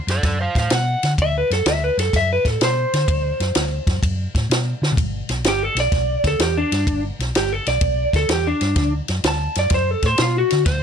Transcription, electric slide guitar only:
0.10 A4 D5
0.24 A4 D5
0.41 C5 F5
0.59 C5 F5
0.75 F#5
10.66 C5

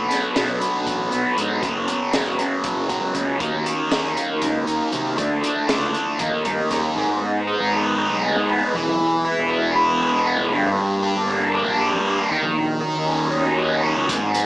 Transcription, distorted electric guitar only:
Already playing: B2 F#3
0.09 F#3 B3
0.35 B2 F#3 B3
0.60 F#3 B3
1.11 F#3 B3
1.36 B2 F#3 B3
1.61 F#2 C#3 F#3
1.87 C#3 F#3
2.12 F#2 C#3 F#3
2.38 C#3 F#3
2.89 C#3 F#3
3.14 F#2 C#3 F#3
3.39 D#3 A#3 D#4
3.64 A#3 D#4
3.89 D#3 A#3 D#4
4.14 A#3 D#4
4.66 A#3 D#4
4.91 D#3 A#3 D#4
5.16 D3 A3 D4
5.42 A3 D4
5.68 D3 A3 D4
5.93 A3 D4
6.19 D#3 A#3 D#4
6.44 A#3 D#4
6.70 D#3 A#3 D#4
6.96 G#2
7.47 D#4
7.72 B3
7.98 D#4
8.23 G#3
8.48 B3
8.74 E3
9.25 E4
9.50 B3
9.76 E4
10.01 G#3
10.27 B3
10.52 G2
11.03 D4
11.28 A#3
11.54 D4
11.79 G3
12.05 A#3
12.30 D#3
12.81 D#4
13.07 C#4
13.32 D#4
13.58 F#3
13.83 C#4
14.09 G#2

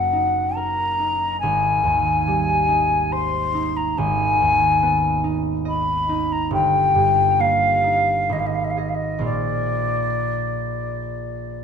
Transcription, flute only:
Already playing: F#5
0.55 A#5
1.40 G#5
3.12 C6
3.76 A#5
3.98 G#5
5.68 B5
6.32 A#5
6.53 G5
7.40 F5
8.32 D#5
8.39 F5
8.46 D#5
8.55 F5
8.64 D#5
8.70 F5
8.79 D#5
8.89 F5
8.95 D#5
9.25 D5

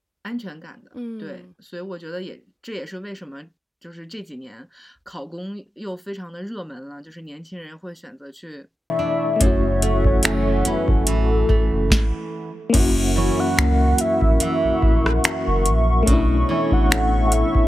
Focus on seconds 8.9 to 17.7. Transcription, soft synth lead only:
Already playing: E5
9.42 C#5
10.06 C#5
10.67 B4
10.89 A4
13.17 C#5
13.40 F#5
14.01 E5
14.42 E5
16.50 C#5
16.73 F#5
17.27 F#5
17.33 E5

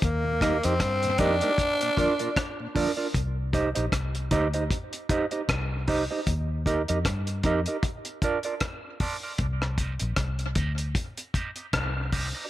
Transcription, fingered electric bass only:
0.03 D#2
0.65 F2
0.81 G2
1.19 F2
3.15 C2
3.77 A#1
3.93 C2
4.32 D2
5.49 C2
6.27 D#2
6.90 F2
7.06 G2
7.44 F2
9.40 C2
10.02 A#1
10.17 C2
10.56 D2
11.74 C2

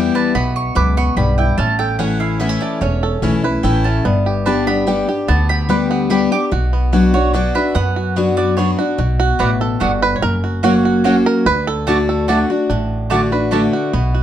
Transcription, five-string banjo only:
Already playing: E4 G4
0.15 B4
0.35 B3
0.76 B4
0.98 B3
1.17 G4
1.38 E4
1.59 C#4
1.80 A4
2.00 C#4
2.21 E4
2.40 B3
2.49 C#4
2.62 A4
2.82 C#4
3.03 A4
3.23 C#4
3.44 B4
3.64 A4
3.85 C#4
4.05 B3
4.26 G4
4.46 B4
4.67 B3
4.88 G4
5.09 G4
5.28 B3
5.50 G4
5.70 B4
5.91 B3
6.11 G4
6.32 G4
6.52 F#4
6.73 B3
6.93 F#4
7.14 F#4
7.35 F#4
7.55 B4
7.75 B3
7.96 F#4
8.17 B3
8.37 F#4
8.57 B3
8.79 F#4
8.99 F#4
9.20 F#4
9.40 B4
9.61 A4
9.81 F#4
10.02 B4
10.16 C#5
10.22 A#4
10.44 F#4
10.64 F#4
10.85 F#4
11.05 F#4
11.26 A#4
11.46 B4
11.67 A4
11.88 D4
12.09 A4
12.29 F#4
12.50 F#4
12.70 D4
13.11 F#4
13.32 B4
13.52 F#4
13.73 F#4
13.93 B3
14.14 F#4

